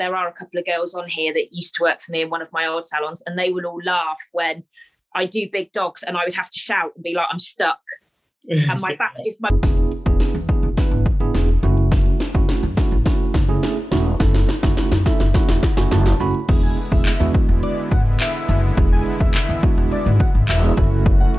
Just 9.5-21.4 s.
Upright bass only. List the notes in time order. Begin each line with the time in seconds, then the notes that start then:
9.63 E1
10.06 E1
10.20 muted upright bass stroke
10.34 E2
10.63 E1
10.91 G#1
11.20 G#1
11.34 E1
11.63 F#1
12.35 F#1
12.49 muted upright bass stroke
12.63 F#2
12.92 A1
13.34 F#1
13.92 E1
14.20 F#1
14.63 F#1
14.77 muted upright bass stroke
14.92 F#2
15.20 F#1
15.49 E1
15.77 F#1
15.92 F#1
16.20 F#1
16.49 E1
16.92 E1
17.06 muted upright bass stroke
17.20 E2
17.49 E1
17.91 G#1
18.49 F#1
18.77 E1
19.20 E1
19.35 muted upright bass stroke
19.49 E2
19.77 E1
20.06 G#1
20.35 G#1
20.49 E1
20.77 F#1